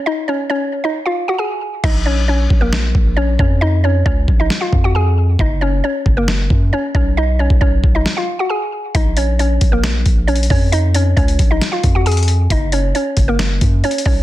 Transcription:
<<
  \new Staff \with { instrumentName = "Synth pluck" } { \time 4/4 \key bes \phrygian \tempo 4 = 135 <ees' ees''>8 <des' des''>8 <des' des''>8. <ees' ees''>8 <f' f''>8 <ges' ges''>16 <aes' aes''>4 | <ees' ees''>8 <des' des''>8 <des' des''>8. <bes bes'>4~ <bes bes'>16 <des' des''>8 <des' des''>8 | <ees' ees''>8 <des' des''>8 <des' des''>8. <ees' ees''>8 <f' f''>8 <ges' ges''>16 <aes' aes''>4 | <ees' ees''>8 <des' des''>8 <des' des''>8. <bes bes'>4~ <bes bes'>16 <des' des''>8 <des' des''>8 |
<dis' dis''>8 <cis' cis''>8 <cis' cis''>8. <dis' dis''>8 <f' f''>8 <fis' fis''>16 <aes' aes''>4 | <ees' ees''>8 <des' des''>8 <des' des''>8. <bes bes'>4~ <bes bes'>16 <des' des''>8 <des' des''>8 | <ees' ees''>8 <des' des''>8 <des' des''>8. <ees' ees''>8 <f' f''>8 <ges' ges''>16 <aes' aes''>4 | <ees' ees''>8 <des' des''>8 <des' des''>8. <bes bes'>4~ <bes bes'>16 <des' des''>8 <des' des''>8 | }
  \new Staff \with { instrumentName = "808-style bass" } { \clef bass \time 4/4 \key bes \phrygian r1 | bes,,4. bes,,4 bes,,4 f,8~ | f,4 des,8 bes,,8 r8 f,4. | ges,,4 r8 ges,,4 ges,8 r8 ces,8~ |
ces,8. b,,16 b,,8 b,,8 r2 | bes,,4. bes,,4 bes,,4 f,8~ | f,4 des,8 bes,,8 r8 f,4. | ges,,4 r8 ges,,4 ges,8 r8 ces,8 | }
  \new DrumStaff \with { instrumentName = "Drums" } \drummode { \time 4/4 r4 r4 r4 r4 | <cymc bd>4 r8 bd8 sn8 bd8 r8 bd8 | r4 bd8 bd8 sn8 bd8 r4 | bd4 r8 bd8 sn8 bd8 r8 bd8 |
r8. bd16 bd8 bd8 sn4 r4 | <hh bd>8 hh8 hh8 <hh bd>8 <hh sn>8 <hh bd>8 \tuplet 3/2 { hh16 hh16 hh16 <hho bd>16 r16 r16 } | hh8 hh8 <hh bd>16 hh16 <hh bd>8 <hh sn>8 <hh bd>8 hh32 hh32 hh32 hh32 hh8 | <hh bd>8 hh8 hh8 <hh bd>8 <hh sn>8 <hh bd>8 \tuplet 3/2 { hh16 hh16 hh16 <hho bd>16 r16 r16 } | }
>>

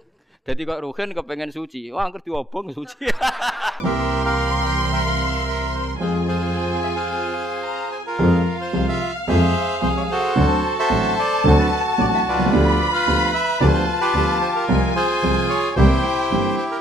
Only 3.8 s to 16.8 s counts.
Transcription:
<<
  \new Staff \with { instrumentName = "Violin section" } { \time 4/4 \key f \minor \tempo 4 = 111 c'''1 | aes''2. bes''8 aes''8 | f''1 | a''1 |
b''2 a''2 | aes''2 g''4. r8 | }
  \new Staff \with { instrumentName = "Bandoneon" } { \time 4/4 \key f \minor << { e''8. f''8. g''8 g''16 f''8. e''8 c''16 bes'16 | c''8 c''4 e''16 f''4.~ f''16 c''16 bes'16~ | bes'8. c''8 e''8 f''16 e''4 c''16 des''16 c''8~ | c''8. e''8. d''8 c''16 b'8 a'16 d''16 e''16 d''8~ |
d''8. f''8. e''8 d''16 c''8 b'8. c''16 bes'16~ | bes'8 c''4 des''8 c''4. c''16 bes'16 | } \\ { <g' bes'>8. bes'4~ bes'16 <bes' e''>16 bes'4.~ bes'16 | <f' aes'>8 <f' aes'>4~ <f' aes'>16 <aes' c''>2 f'16~ | f'4.~ f'16 r16 <aes' c''>4. <ges' a'>8~ | <ges' a'>8. <a' c''>4~ <a' c''>16 <fis' a'>4. <f' b'>8~ |
<f' b'>8. b'4~ b'16 <f' b'>8. <f' g'>4 f'16~ | f'8 <f' aes'>4. <e' g'>2 | } >> }
  \new Staff \with { instrumentName = "String section" } { \time 4/4 \key f \minor <e c' bes'>1 | <c' f' aes'>1 | r1 | r1 |
r1 | r1 | }
  \new Staff \with { instrumentName = "Upright piano" } { \clef bass \time 4/4 \key f \minor <c, c e bes c' g'>1 | <f, f aes c' aes'>1 | <f, f aes c' aes'>8 r8 <c, c f aes c' aes'>8 r8 <f, f aes c' aes'>8 r8 <c, c f aes c' aes'>8 r8 | <d, d fis c' d' a'>8 r8 <a,, a, fis c' d' a'>8 r8 <d, d fis c' d' a'>8 r8 <a,, a, fis c' d' a'>8 r32 b,,32 c,32 des,32 |
<d, d f b d' g'>8 r8 <d, d f b d' g'>8 r8 <d, d f b d' g'>8 r8 <d, d f b d' g'>8 r8 | <c, c f aes c' aes'>8 r8 <c, c f aes c' aes'>8 r8 <c, c e bes c' g'>8 r8 <g,, g, e bes c' g'>8 r8 | }
  \new Staff \with { instrumentName = "Double bass" } { \clef bass \time 4/4 \key f \minor c,1 | f,2 r2 | f,8 r8 c,8 r8 f,8 r8 c,8 r8 | d,8 r8 a,,8 r8 d,8 r8 a,,8 c,8 |
d,8 r8 d,8 r8 d,8 r8 d,8 r8 | c,8 r8 c,8 r8 c,8 r8 g,,8 r8 | }
>>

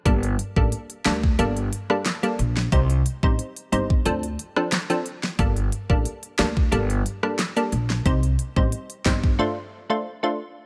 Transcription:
<<
  \new Staff \with { instrumentName = "Synth stab" } { \time 4/4 \key g \minor \tempo 4 = 90 <g bes d' a'>16 r8 <g bes d' a'>8. <g bes d' a'>8 <g bes d' a'>16 r8 <g bes d' a'>16 r16 <g bes d' a'>16 r8 | <g c' ees' c''>16 r8 <g c' ees' c''>8. <g c' ees' c''>8 <f c' d' a'>16 r8 <f c' d' a'>16 r16 <f c' d' a'>16 r8 | <g bes d' a'>16 r8 <g bes d' a'>8. <g bes d' a'>8 <g bes d' a'>16 r8 <g bes d' a'>16 r16 <g bes d' a'>16 r8 | <g c' ees' c''>16 r8 <g c' ees' c''>8. <g c' ees' c''>8 <a d' f' c''>16 r8 <a d' f' c''>16 r16 <a d' f' c''>16 r8 | }
  \new Staff \with { instrumentName = "Upright bass" } { \clef bass \time 4/4 \key g \minor g,,8 r16 a,,16 r8 d,8 g,,8 r4 bes,,8 | c,8 r16 a,,16 r8 g,,8 d,8 r4. | g,,8 r16 a,,16 r8 d,8 g,,8 r4 bes,,8 | c,8 r16 a,,16 r8 g,,8 r2 | }
  \new DrumStaff \with { instrumentName = "Drums" } \drummode { \time 4/4 <hh bd>16 hh16 hh16 bd16 hh16 hh16 <hc hh sn>16 bd16 hh16 hh16 hh16 ss16 <hc hh sn>16 hh16 hh16 sn16 | <hh bd>16 hh16 hh16 bd16 hh16 hh16 hh16 bd16 hh16 hh16 hh16 ss16 <hc hh sn>16 hh16 hh16 sn16 | <hh bd>16 hh16 hh16 bd16 hh16 hh16 <hc hh sn>16 bd16 hh16 hh16 hh16 ss16 <hc hh sn>16 hh16 hh16 sn16 | <hh bd>16 hh16 hh16 bd16 hh16 hh16 <hc hh bd sn>16 bd16 r4 r4 | }
>>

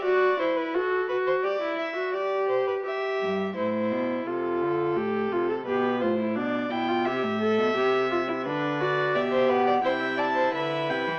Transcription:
<<
  \new Staff \with { instrumentName = "Violin" } { \time 4/4 \key c \major \tempo 4 = 86 r1 | r1 | r1 | r8 d''8 e''8 fis''8 g''8 a''8 e''8 g''8 | }
  \new Staff \with { instrumentName = "Violin" } { \time 4/4 \key c \major d''8 c''16 b'16 a'8 b'16 c''16 d''8 e''8 d''8 c''16 b'16 | e''4 c''4 a'2 | b'8 c''8 d''8 g''8 e''2 | b'4 d''16 c''16 b'16 d''16 c''16 e''16 d''16 c''16 b'4 | }
  \new Staff \with { instrumentName = "Viola" } { \time 4/4 \key c \major fis'8 e'8 fis'8 fis'8 g'16 e'8 fis'16 g'4 | g'4 e'4 f'4 g'8 f'16 a'16 | g'8 f'16 e'16 d'8 e'16 f'16 g'8 a'8 g'8 f'16 e'16 | d'8 fis'8 g'4 e'2 | }
  \new Staff \with { instrumentName = "Cello" } { \clef bass \time 4/4 \key c \major r1 | r8 g,8 a,8 b,8 c8 d8 a,8 c8 | b,8 a,8 b,8 b,8 c16 a,8 b,16 c4 | d4 b,4 c4 d8 c16 e16 | }
>>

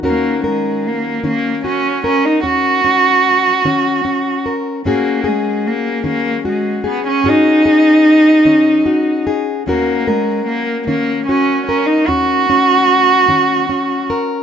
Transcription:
<<
  \new Staff \with { instrumentName = "Steel-string acoustic guitar" } { \time 6/8 \key ees \minor \tempo 4. = 50 << { <des' ges' bes'>8 bes'4 des'8 ges'8 bes'8 | des'8 des'4 des'8 des'8 bes'8 | <des' ges' aes'>8 aes'4 des'8 ges'8 aes'8 | <des' ges' aes'>8 aes'4 des'8 ges'8 aes'8 |
<des' ges' bes'>8 bes'4 des'8 ges'8 bes'8 | des'8 des'4 des'8 des'8 bes'8 | } \\ { <ees, ees>4. ees4 r8 | ees,4 r8 ees4 r8 | aes,4 r8 ees4 r8 | aes,4 r8 ees4 r8 |
ees,4 r8 ees4 r8 | ees,4 r8 ees4 r8 | } >> }
  \new Staff \with { instrumentName = "Cello" } { \time 6/8 \key ees \minor bes8 aes8 bes8 bes8 des'8 des'16 ees'16 | ges'2~ ges'8 r8 | bes8 aes8 bes8 bes8 aes8 ces'16 des'16 | ees'2~ ees'8 r8 |
bes8 aes8 bes8 bes8 des'8 des'16 ees'16 | ges'2~ ges'8 r8 | }
>>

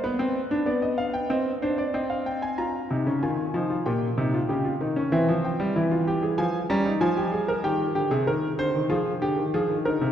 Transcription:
<<
  \new Staff \with { instrumentName = "Grand piano" } { \time 4/4 \key f \minor \tempo 4 = 95 << { b'4 d''16 ees''16 f''16 g''16 ees''8 c''16 d''16 ees''16 f''16 g''16 aes''16 | bes''4 aes''4 g''2 | e''8 g''4. aes''8 bes''8 aes''4 | g''8 g'16 aes'16 bes'8 c''8 f'8 g'8 aes'8 bes'8 | } \\ { b16 c'8 d'16 b4 c'8 d'8 c'4 | f'8 ees'16 des'16 f'8 ees'16 f'16 g'8 ees'16 f'16 g'16 f'16 ees'16 des'16 | c'4 e'16 f'16 g'16 aes'16 f'8 des'16 ees'16 f'16 g'16 aes'16 bes'16 | g'2 aes'8 r8 f'8 ees'8 | } >> }
  \new Staff \with { instrumentName = "Grand piano" } { \clef bass \time 4/4 \key f \minor r1 | r8 c16 des16 ees8 f8 bes,8 c8 des8 ees8 | e16 f8 g16 e4 f8 g8 f4 | ees8 d16 c16 ees8 d16 ees16 f8 d16 ees16 f16 ees16 d16 c16 | }
>>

